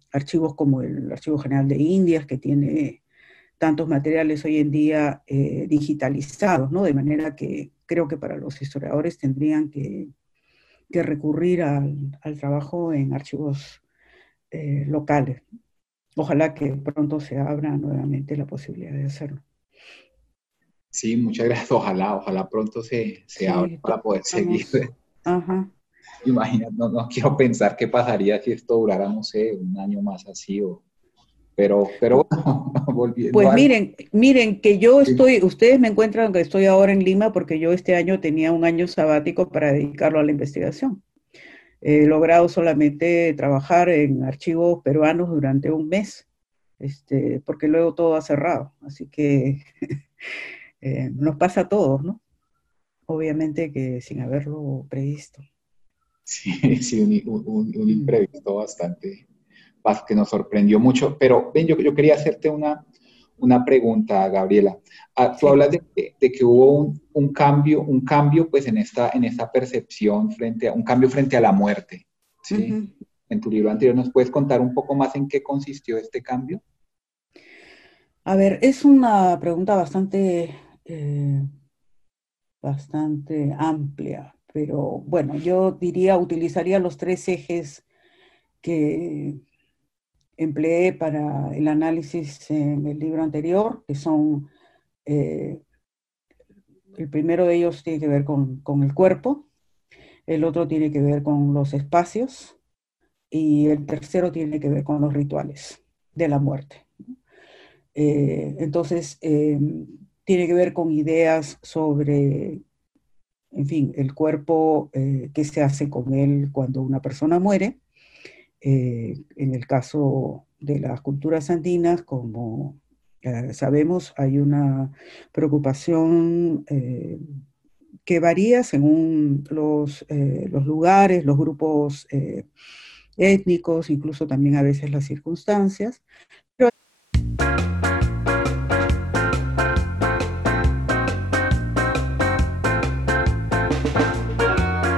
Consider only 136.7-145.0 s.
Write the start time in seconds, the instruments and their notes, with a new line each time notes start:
137.14 fingered electric bass A#1, kick, closed hi-hat
137.39 fingered electric bass C#2, clean electric guitar A#3 C#4 F4, upright piano C#4 F4 A#4 C#5, closed hi-hat
137.58 fingered electric bass F2, cross-stick, closed hi-hat
137.82 clean electric guitar A#3 C#4 F4, upright piano C#4 F4 A#4 C#5, closed hi-hat
138.01 fingered electric bass A#1, kick, closed hi-hat
138.26 clean electric guitar A#3 C#4 F4, upright piano C#4 F4 A#4 C#5, closed hi-hat
138.45 fingered electric bass C2, upright piano A#4 C#5, cross-stick, closed hi-hat
138.70 fingered electric bass F#1, clean electric guitar A#3 C#4 F4, upright piano C#4 F4 A#4 C#5, closed hi-hat
138.80 cross-stick
138.89 fingered electric bass F1, kick, closed hi-hat
139.14 fingered electric bass A1, clean electric guitar A3 C4 F4, upright piano C4 F4 A4 C5, closed hi-hat
139.33 fingered electric bass C2, cross-stick, closed hi-hat
139.57 clean electric guitar A3 C4 F4, upright piano C4 F4 A4 C5, closed hi-hat
139.76 fingered electric bass F1, kick, closed hi-hat
140.01 fingered electric bass A1, clean electric guitar A3 C4 F4, upright piano C4 F4 A4 C5, closed hi-hat
140.20 fingered electric bass F1, upright piano A4 C5, cross-stick, closed hi-hat
140.45 fingered electric bass A#1, clean electric guitar A3 C4 F4, upright piano C4 F4 A4 C5, closed hi-hat
140.64 fingered electric bass C2, kick, closed hi-hat
140.88 fingered electric bass A#1, clean electric guitar C4 D#4 F#4, upright piano C4 D#4 F#4 C5, closed hi-hat
141.08 fingered electric bass F#1, cross-stick, closed hi-hat
141.32 upright piano C4 D#4 F#4 C5, clean electric guitar C4 D#4 F#4, closed hi-hat
141.51 fingered electric bass A#1, kick, closed hi-hat
141.76 upright piano C4 D#4 F#4 C5, clean electric guitar C4 D#4 F#4, closed hi-hat
141.95 fingered electric bass C2, upright piano F#4 C5, cross-stick, closed hi-hat
142.19 fingered electric bass F#1, upright piano C4 D#4 F#4 C5, clean electric guitar C4 D#4 F#4, closed hi-hat
142.39 fingered electric bass F1, kick, closed hi-hat
142.64 fingered electric bass A1, clean electric guitar A3 C4 F4, upright piano C4 F4 A4 C5, closed hi-hat
142.83 fingered electric bass C2, cross-stick, closed hi-hat
143.08 clean electric guitar A3 C4 F4, upright piano C4 F4 A4 C5, closed hi-hat
143.26 fingered electric bass A1, kick, closed hi-hat
143.51 fingered electric bass A1, clean electric guitar A3 C4 F4, upright piano C4 F4 A4 C5, closed hi-hat
143.70 fingered electric bass C2, upright piano A4 C5, snare
143.85 snare
143.95 fingered electric bass A1, clean electric guitar A3 C4 F4, upright piano C4 F4 A4 C5
143.99 snare
144.14 fingered electric bass A#1, closed hi-hat
144.38 clean electric guitar A#3 C#4 F4, upright piano C#4 F4 A#4 C#5, horn section F#4 A#4, closed hi-hat
144.49 horn section D#4 F#4
144.57 fingered electric bass F2, kick, cross-stick, closed hi-hat
144.82 clean electric guitar A#3 C#4 F4, upright piano C#4 F4 A#4 C#5, horn section C#4 F4, closed hi-hat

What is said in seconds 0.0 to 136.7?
archivos como el Archivo General de Indias, que tiene tantos materiales hoy en día eh, digitalizados, ¿no? De manera que creo que para los historiadores tendrían que, recurrir al, trabajo en archivos eh, locales. Ojalá que pronto se abra nuevamente la posibilidad de hacerlo. Sí, muchas gracias. Ojalá, ojalá pronto se, se abra para poder seguir Ajá. Imagínate, no, quiero pensar qué pasaría si esto durara, no sé, un año más así o... Pero, pero volviendo Pues miren, miren que yo estoy, ustedes me encuentran que estoy ahora en Lima porque yo este año tenía un año sabático para dedicarlo a la investigación. He logrado solamente trabajar en archivos peruanos durante un mes, este, porque luego todo ha cerrado. Así que eh, nos pasa a todos, ¿no? Obviamente que sin haberlo previsto. Sí, sí, un, mm. imprevisto bastante, que nos sorprendió mucho. Pero ven, yo, yo quería hacerte una, una pregunta, Gabriela. Ah, tú hablas de, que hubo un, cambio, un cambio pues en esta, en esta percepción frente a, un cambio frente a la muerte. ¿sí? En tu libro anterior, ¿nos puedes contar un poco más en qué consistió este cambio? A ver, es una pregunta bastante eh, bastante amplia, pero bueno, yo diría, utilizaría los tres ejes que empleé para el análisis en el libro anterior, que son, eh, el primero de ellos tiene que ver con, el cuerpo, el otro tiene que ver con los espacios y el tercero tiene que ver con los rituales de la muerte. Eh, entonces, eh, tiene que ver con ideas sobre, en fin, el cuerpo, eh, qué se hace con él cuando una persona muere. Eh, en el caso de las culturas andinas, como sabemos, hay una preocupación eh, que varía según los, los lugares, los grupos étnicos, incluso también a veces las circunstancias, pero